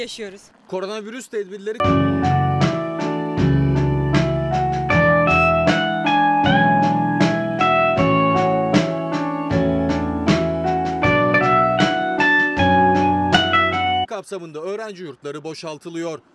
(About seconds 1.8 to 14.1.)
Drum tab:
SD |o-o-o-o-o-o-o-oo|o-o-o-o-o-o-o-o-|o-o-o-o-o-o-o-oo|o-o-o-ooo-o-o-o-|
BD |o-------o-------|o-------o-------|o-------o-------|o-------o-------|